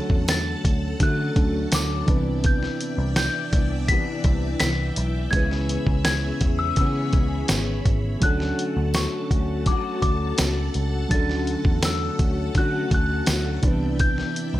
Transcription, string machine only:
0.00 2.04 A4 medium
0.00 2.04 F#5 medium
0.00 2.05 A5 medium
2.09 5.31 D5 medium
2.09 8.19 E5 medium
2.09 5.31 G5 medium
5.32 8.19 G#4 medium
5.32 8.19 C#5 medium
5.32 8.19 B5 medium
8.20 13.59 A4 medium
8.20 13.59 F#5 medium
8.20 13.60 A5 medium
13.64 14.59 D5 medium
13.64 14.59 E5 medium
13.64 14.59 G5 medium

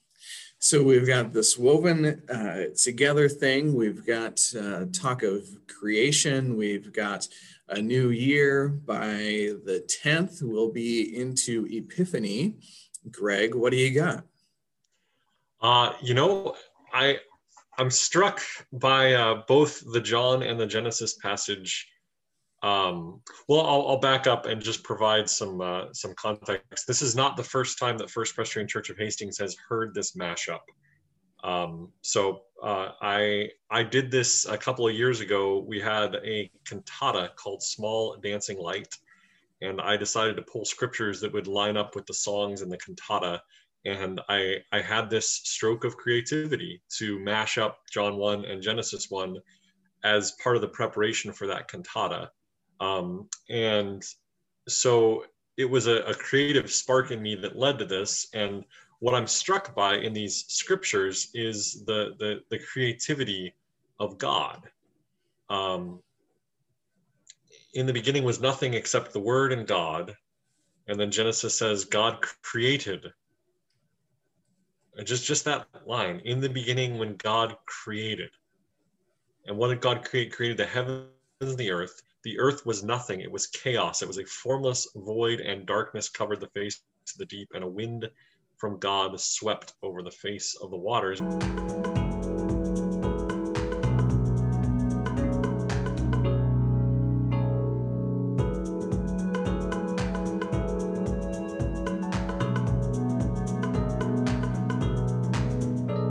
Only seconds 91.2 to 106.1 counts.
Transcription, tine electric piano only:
91.20 91.96 F#3 medium
91.20 91.96 E4 medium
91.20 91.96 G#4 medium
91.20 91.97 A4 medium
91.20 91.97 B4 medium
91.20 91.76 C#5 medium
91.96 92.82 F#3 medium
91.96 92.82 E4 medium
91.96 92.82 G#4 medium
91.96 92.83 A4 medium
91.96 92.83 B4 medium
93.03 93.82 F#3 medium
93.03 93.83 E4 medium
93.03 93.82 G#4 medium
93.03 93.83 A4 medium
93.03 93.84 B4 medium
93.83 94.70 B2 medium
93.83 94.70 F#3 medium
93.83 94.70 D#4 medium
93.83 94.70 G#4 medium
93.83 94.70 A4 medium
93.83 94.70 C#5 loud
95.17 96.04 B2 medium
95.17 96.04 F#3 medium
95.17 95.25 C#4 medium
95.17 96.04 G#4 medium
95.17 96.04 A4 medium
95.17 96.04 C#5 medium
95.24 96.07 D#4 medium
96.24 97.11 B2 medium
96.24 97.11 F#3 medium
96.24 97.11 D#4 medium
96.24 97.11 G#4 medium
96.24 97.11 A4 medium
96.24 97.11 C#5 medium
97.31 98.18 B2 medium
97.31 98.18 F#3 medium
97.31 98.18 D#4 medium
97.31 98.18 G#4 medium
97.31 98.18 A4 medium
97.31 98.18 C#5 medium
98.39 99.25 F#3 medium
98.39 99.25 E4 medium
98.39 99.25 G#4 medium
98.39 99.25 A4 medium
98.39 99.26 B4 medium
99.45 100.32 F#3 medium
99.45 100.32 E4 medium
99.45 100.32 G#4 medium
99.45 100.33 A4 medium
99.45 100.33 C#5 medium
100.53 101.39 F#3 medium
100.53 101.39 E4 medium
100.53 101.40 G#4 medium
100.53 101.40 A4 medium
100.53 101.40 B4 medium
102.03 102.13 F#5 medium
102.03 102.13 A5 medium
102.14 102.28 E5 medium
102.14 102.28 G#5 medium
102.29 102.40 C#5 medium
102.29 102.55 E5 medium
102.40 103.27 B2 medium
102.40 103.27 F#3 medium
102.40 103.27 D#4 medium
102.40 103.27 G#4 medium
102.40 103.27 A4 medium
102.40 103.27 C#5 loud
103.74 104.61 B2 medium
103.74 104.61 F#3 medium
103.74 104.61 D#4 medium
103.74 104.61 G#4 medium
103.74 104.61 A4 medium
103.74 104.61 D#5 medium
104.81 105.68 B2 medium
104.81 105.68 F#3 medium
104.81 105.68 D#4 medium
104.81 105.68 G#4 medium
104.81 105.68 A4 medium
104.81 105.68 B4 medium
105.88 106.10 B2 medium
105.88 106.10 F#3 medium
105.88 106.10 D#4 medium
105.88 106.10 G#4 medium
105.88 106.10 A4 medium
105.88 105.96 D5 medium
105.96 106.10 D#5 medium

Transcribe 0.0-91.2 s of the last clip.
So we've got this woven uh, together thing. We've got uh, talk of creation. We've got a new year. By the 10th, we'll be into Epiphany. Greg, what do you got? Uh, you know, I I'm struck by uh, both the John and the Genesis passage um, well, I'll, I'll, back up and just provide some uh, some context. This is not the first time that First Presbyterian Church of Hastings has heard this mashup. Um, so uh, I I did this a couple of years ago. We had a cantata called Small Dancing Light, and I decided to pull scriptures that would line up with the songs in the cantata. And I I had this stroke of creativity to mash up John one and Genesis one as part of the preparation for that cantata. Um, and so it was a, a, creative spark in me that led to this. And what I'm struck by in these scriptures is the, the, the creativity of God. Um, in the beginning was nothing except the Word and God. And then Genesis says God created. Just just that line in the beginning when God created. And what did God create? Created the heavens and the earth. The earth was nothing. It was chaos. It was a formless void, and darkness covered the face of the deep, and a wind from God swept over the face of the waters.